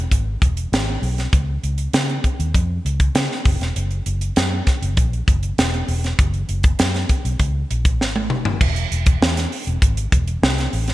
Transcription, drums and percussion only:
0.11 kick medium
0.11 closed hi-hat medium
0.42 kick loud
0.42 closed hi-hat medium
0.57 closed hi-hat medium
0.73 snare loud
0.73 closed hi-hat medium
1.03 open hi-hat medium
1.18 snare soft
1.18 closed hi-hat medium
1.33 kick loud
1.33 closed hi-hat medium
1.64 closed hi-hat medium
1.78 closed hi-hat medium
1.93 snare loud
1.93 closed hi-hat medium
2.09 closed hi-hat soft
2.24 kick medium
2.24 closed hi-hat medium
2.40 closed hi-hat medium
2.54 kick medium
2.54 closed hi-hat medium
2.86 closed hi-hat medium
3.00 kick medium
3.00 closed hi-hat medium
3.15 snare loud
3.15 closed hi-hat medium
3.31 snare soft
3.45 kick loud
3.45 open hi-hat medium
3.61 snare soft
3.61 closed hi-hat medium
3.76 closed hi-hat medium
3.91 closed hi-hat soft
4.06 closed hi-hat medium
4.21 closed hi-hat medium
4.36 snare loud
4.36 closed hi-hat medium
4.67 kick medium
4.67 snare soft
4.67 closed hi-hat medium
4.83 closed hi-hat medium
4.97 kick medium
4.97 closed hi-hat medium
5.13 closed hi-hat soft
5.28 kick loud
5.28 closed hi-hat medium
5.43 closed hi-hat medium
5.58 snare loud
5.58 closed hi-hat medium
5.74 closed hi-hat soft
5.88 open hi-hat medium
6.04 snare soft
6.04 closed hi-hat medium
6.19 kick loud
6.19 closed hi-hat medium
6.34 closed hi-hat soft
6.49 closed hi-hat medium
6.63 kick loud
6.63 closed hi-hat medium
6.79 snare loud
6.79 closed hi-hat loud
6.94 snare soft
6.94 closed hi-hat soft
7.09 kick medium
7.09 closed hi-hat medium
7.25 closed hi-hat medium
7.39 kick medium
7.39 closed hi-hat medium
7.71 closed hi-hat medium
7.85 kick medium
7.85 closed hi-hat medium
8.01 snare medium
8.16 high tom medium
8.30 mid tom medium
8.45 floor tom medium
8.61 kick loud
8.61 crash medium
8.76 closed hi-hat medium
8.92 closed hi-hat medium
9.06 kick loud
9.06 closed hi-hat medium
9.22 snare loud
9.37 snare soft
9.37 closed hi-hat medium
9.52 open hi-hat medium
9.67 closed hi-hat medium
9.82 kick medium
9.82 closed hi-hat medium
9.97 closed hi-hat medium
10.12 kick medium
10.12 closed hi-hat medium
10.28 closed hi-hat medium
10.43 snare loud
10.58 snare soft
10.58 closed hi-hat soft
10.73 open hi-hat medium
10.88 snare soft
10.88 closed hi-hat medium

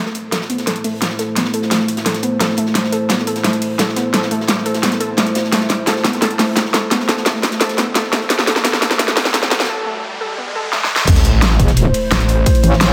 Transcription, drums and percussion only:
0.06 snare soft
0.15 closed hi-hat medium
0.32 snare loud
0.32 snare soft
0.32 closed hi-hat medium
0.41 snare medium
0.50 closed hi-hat medium
0.58 snare soft
0.58 closed hi-hat soft
0.67 snare soft
0.67 closed hi-hat medium
0.67 closed hi-hat loud
0.76 closed hi-hat soft
0.84 closed hi-hat medium
0.84 open hi-hat medium
1.02 snare soft
1.02 snare loud
1.02 closed hi-hat medium
1.10 snare soft
1.19 snare soft
1.19 closed hi-hat medium
1.36 snare medium
1.36 closed hi-hat medium
1.44 snare medium
1.53 closed hi-hat medium
1.62 snare soft
1.71 snare medium
1.71 snare loud
1.71 closed hi-hat loud
1.71 closed hi-hat medium
1.80 snare soft
1.88 closed hi-hat medium
1.97 snare medium
1.97 closed hi-hat soft
2.06 snare medium
2.06 closed hi-hat medium
2.14 snare soft
2.14 closed hi-hat soft
2.23 closed hi-hat medium
2.40 snare medium
2.40 snare loud
2.40 closed hi-hat loud
2.40 closed hi-hat medium
2.49 snare soft
2.57 closed hi-hat medium
2.66 snare soft
2.75 snare medium
2.75 closed hi-hat loud
2.75 closed hi-hat medium
2.84 snare soft
2.92 closed hi-hat medium
3.09 snare loud
3.09 snare medium
3.09 closed hi-hat medium
3.18 snare medium
3.27 closed hi-hat medium
3.36 snare soft
3.36 closed hi-hat soft
3.44 snare medium
3.44 closed hi-hat medium
3.53 closed hi-hat soft
3.62 closed hi-hat medium
3.62 open hi-hat medium
3.79 snare loud
3.79 snare medium
3.79 closed hi-hat medium
3.89 snare soft
3.96 snare soft
3.96 closed hi-hat medium
4.14 snare medium
4.14 closed hi-hat medium
4.22 snare medium
4.31 closed hi-hat medium
4.41 snare soft
4.48 snare medium
4.48 snare loud
4.48 closed hi-hat loud
4.48 closed hi-hat medium
4.57 snare soft
4.66 closed hi-hat medium
4.74 snare medium
4.74 closed hi-hat soft
4.83 snare medium
4.83 closed hi-hat medium
4.92 snare soft
4.92 closed hi-hat soft
5.00 closed hi-hat medium
5.17 snare loud
5.17 snare medium
5.17 closed hi-hat medium
5.26 snare soft
5.26 closed hi-hat soft
5.35 snare loud
5.35 closed hi-hat medium
5.44 snare soft
5.52 snare medium
5.52 closed hi-hat medium
5.61 snare soft
5.69 snare medium
5.69 closed hi-hat medium
5.86 snare medium
5.86 snare loud
5.86 closed hi-hat medium
5.96 snare medium
6.04 snare medium
6.04 closed hi-hat medium
6.13 snare soft
6.13 closed hi-hat soft
6.22 snare medium
6.22 closed hi-hat medium
6.31 closed hi-hat soft
6.39 snare medium
6.39 closed hi-hat medium
6.39 open hi-hat medium
6.56 snare loud
6.56 snare medium
6.56 closed hi-hat medium
6.65 snare soft
6.74 snare soft
6.74 snare medium
6.74 closed hi-hat medium
6.91 snare medium
6.91 closed hi-hat medium
7.00 snare soft
7.09 snare medium
7.09 closed hi-hat medium
7.17 snare soft
7.26 snare loud
7.26 snare medium
7.26 closed hi-hat medium
7.35 snare soft
7.43 snare medium
7.43 closed hi-hat medium
7.52 snare medium
7.52 closed hi-hat soft
7.61 snare medium
7.61 closed hi-hat medium
7.69 snare soft
7.69 closed hi-hat soft
7.78 snare medium
7.78 closed hi-hat medium
7.95 snare loud
7.95 snare medium
7.95 closed hi-hat medium
8.03 snare soft
8.12 snare medium
8.12 closed hi-hat medium
8.21 snare soft
8.30 snare medium
8.30 closed hi-hat medium
8.39 snare medium
8.47 snare medium
8.47 closed hi-hat medium
8.56 snare medium
8.64 snare loud
8.64 closed hi-hat medium
8.73 snare medium
8.82 snare loud
8.82 closed hi-hat medium
8.90 snare soft
8.90 snare medium
8.90 closed hi-hat soft
8.99 snare loud
8.99 closed hi-hat medium
9.08 snare medium
9.08 closed hi-hat soft
9.17 snare loud
9.17 closed hi-hat medium
9.17 open hi-hat medium
9.25 snare medium
9.34 snare loud
9.34 closed hi-hat medium
9.43 snare soft
9.43 snare medium
9.50 snare loud
9.50 closed hi-hat medium
9.59 snare medium
9.59 closed hi-hat medium
9.64 snare medium
9.64 closed hi-hat medium
10.73 snare medium
10.84 snare medium
10.96 snare loud
11.07 kick loud
11.07 closed hi-hat loud
11.07 closed hi-hat medium
11.07 crash loud
11.16 snare soft
11.16 closed hi-hat soft
11.25 closed hi-hat medium
11.42 snare loud
11.42 closed hi-hat medium
11.42 closed hi-hat loud
11.51 snare medium
11.59 kick loud
11.59 closed hi-hat medium
11.68 snare soft
11.68 closed hi-hat soft
11.77 closed hi-hat medium
11.94 closed hi-hat medium
11.94 open hi-hat medium
12.11 snare loud
12.11 closed hi-hat medium
12.20 snare soft
12.20 closed hi-hat soft
12.28 closed hi-hat medium
12.46 kick loud
12.46 closed hi-hat loud
12.46 open hi-hat medium
12.55 closed hi-hat soft
12.63 closed hi-hat medium
12.73 snare soft
12.81 snare loud
12.81 closed hi-hat loud
12.81 closed hi-hat medium

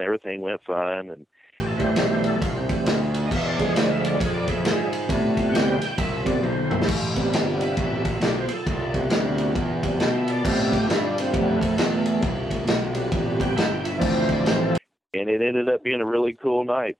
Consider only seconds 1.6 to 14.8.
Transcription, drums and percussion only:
1.80 kick medium
1.80 ride medium
1.96 snare loud
1.96 ride medium
2.24 ride medium
2.42 kick loud
2.42 ride medium
2.69 kick medium
2.69 ride medium
2.86 snare loud
2.86 ride medium
3.14 ride medium
3.31 kick loud
3.31 crash medium
3.59 kick medium
3.59 ride medium
3.76 snare loud
3.76 ride loud
4.05 ride medium
4.20 kick loud
4.20 ride loud
4.48 kick medium
4.48 ride medium
4.65 snare loud
4.65 ride medium
4.93 ride medium
5.09 kick loud
5.09 ride loud
5.37 kick medium
5.37 ride medium
5.55 snare loud
5.55 ride medium
5.82 snare soft
5.82 ride medium
5.98 kick loud
5.98 ride loud
6.26 kick medium
6.26 ride medium
6.44 high tom medium
6.71 mid tom medium
6.82 snare medium
6.88 kick loud
6.88 crash loud
7.16 kick medium
7.16 ride medium
7.33 snare loud
7.33 ride loud
7.61 ride medium
7.77 kick loud
7.77 ride loud
8.05 kick medium
8.05 ride medium
8.21 snare loud
8.21 ride medium
8.49 ride medium
8.67 kick loud
8.67 ride loud
8.94 kick medium
8.94 ride medium
9.10 snare loud
9.10 ride loud
9.38 ride medium
9.55 kick loud
9.55 ride medium
9.83 kick medium
9.83 ride medium
10.00 snare medium
10.00 ride medium
10.28 ride medium
10.45 kick loud
10.45 crash loud
10.72 kick medium
10.72 ride medium
10.90 snare loud
10.90 ride loud
11.18 snare soft
11.18 ride medium
11.34 kick loud
11.34 ride loud
11.61 kick medium
11.61 ride medium
11.78 snare loud
11.78 ride loud
12.06 ride medium
12.22 kick loud
12.22 ride loud
12.51 kick medium
12.51 ride medium
12.67 snare loud
12.67 ride medium
12.95 ride medium
13.12 kick loud
13.12 ride medium
13.40 kick medium
13.40 ride medium
13.57 snare loud
13.57 ride medium
13.85 ride medium
14.01 kick loud
14.01 crash medium
14.29 kick medium
14.29 ride medium
14.46 snare loud
14.46 ride medium

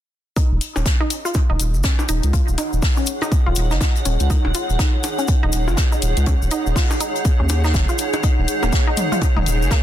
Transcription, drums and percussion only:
0.37 kick loud
0.37 closed hi-hat medium
0.37 cabasa soft
0.61 closed hi-hat medium
0.61 cabasa medium
0.76 closed hi-hat soft
0.76 percussion blips soft
0.76 cabasa soft
0.85 kick loud
0.85 snare loud
0.85 closed hi-hat medium
0.85 cabasa medium
1.10 closed hi-hat medium
1.10 cabasa medium
1.25 closed hi-hat soft
1.25 cabasa soft
1.34 kick loud
1.34 closed hi-hat medium
1.34 percussion blips soft
1.34 cabasa soft
1.59 closed hi-hat medium
1.59 cabasa medium
1.74 cabasa soft
1.83 kick loud
1.83 snare loud
1.83 closed hi-hat medium
1.83 cabasa soft
1.99 percussion blips soft
1.99 cabasa soft
2.08 closed hi-hat medium
2.08 cabasa medium
2.23 closed hi-hat soft
2.23 cabasa soft
2.33 kick loud
2.33 closed hi-hat medium
2.33 cabasa medium
2.48 cabasa soft
2.58 closed hi-hat medium
2.58 closed hi-hat loud
2.58 percussion blips soft
2.58 cabasa medium
2.73 cabasa soft
2.82 kick loud
2.82 snare loud
2.82 open hi-hat medium
2.82 cabasa soft
2.97 cabasa soft
3.06 closed hi-hat medium
3.06 closed hi-hat loud
3.06 cabasa loud
3.21 closed hi-hat soft
3.21 percussion blips soft
3.21 cabasa soft
3.32 kick loud
3.32 closed hi-hat medium
3.32 cabasa medium
3.55 closed hi-hat medium
3.55 cabasa medium
3.70 snare soft
3.70 cabasa soft
3.80 kick loud
3.80 snare loud
3.80 closed hi-hat medium
3.80 percussion blips soft
3.80 cabasa soft
3.95 closed hi-hat soft
3.95 cabasa soft
4.05 closed hi-hat medium
4.05 cabasa medium
4.20 closed hi-hat soft
4.20 cabasa soft
4.30 kick loud
4.30 closed hi-hat medium
4.30 cabasa medium
4.45 percussion blips soft
4.54 closed hi-hat loud
4.54 closed hi-hat medium
4.54 cabasa medium
4.70 closed hi-hat soft
4.70 cabasa soft
4.79 kick loud
4.79 snare loud
4.79 closed hi-hat medium
4.79 cabasa medium
5.03 closed hi-hat medium
5.03 percussion blips soft
5.03 cabasa medium
5.18 closed hi-hat soft
5.18 cabasa soft
5.28 kick loud
5.28 closed hi-hat medium
5.28 cabasa medium
5.52 closed hi-hat medium
5.52 cabasa loud
5.68 percussion blips soft
5.68 cabasa soft
5.77 kick loud
5.77 snare loud
5.77 closed hi-hat medium
5.77 cabasa soft
5.92 cabasa soft
6.02 closed hi-hat medium
6.02 cabasa medium
6.17 closed hi-hat soft
6.17 cabasa soft
6.26 kick loud
6.26 closed hi-hat medium
6.26 percussion blips soft
6.26 cabasa medium
6.42 cabasa soft
6.50 closed hi-hat medium
6.50 cabasa medium
6.66 cabasa soft
6.76 kick loud
6.76 snare loud
6.76 open hi-hat medium
6.76 cabasa medium
6.91 percussion blips soft
6.91 cabasa soft
7.00 closed hi-hat medium
7.00 cabasa medium
7.15 closed hi-hat soft
7.15 cabasa soft
7.25 kick loud
7.25 closed hi-hat medium
7.25 cabasa soft
7.49 closed hi-hat medium
7.49 percussion blips soft
7.49 cabasa medium
7.64 snare medium
7.64 cabasa soft
7.74 kick loud
7.74 snare loud
7.74 closed hi-hat medium
7.74 cabasa medium
7.88 closed hi-hat soft
7.88 cabasa soft
7.98 closed hi-hat medium
7.98 cabasa medium
8.13 closed hi-hat soft
8.13 percussion blips soft
8.13 cabasa soft
8.23 kick loud
8.23 closed hi-hat medium
8.23 cabasa soft
8.48 closed hi-hat medium
8.48 cabasa medium
8.63 closed hi-hat soft
8.63 percussion blips soft
8.63 cabasa soft
8.72 kick loud
8.72 snare loud
8.72 closed hi-hat medium
8.72 cabasa soft
8.97 closed hi-hat medium
8.97 mid tom medium
8.97 cabasa medium
9.12 closed hi-hat soft
9.12 mid tom medium
9.12 cabasa soft
9.21 kick loud
9.21 closed hi-hat medium
9.21 percussion blips soft
9.21 cabasa medium
9.36 mid tom medium
9.46 closed hi-hat medium
9.46 cabasa medium
9.62 cabasa soft
9.71 kick loud
9.71 snare loud
9.71 closed hi-hat medium
9.71 cabasa soft

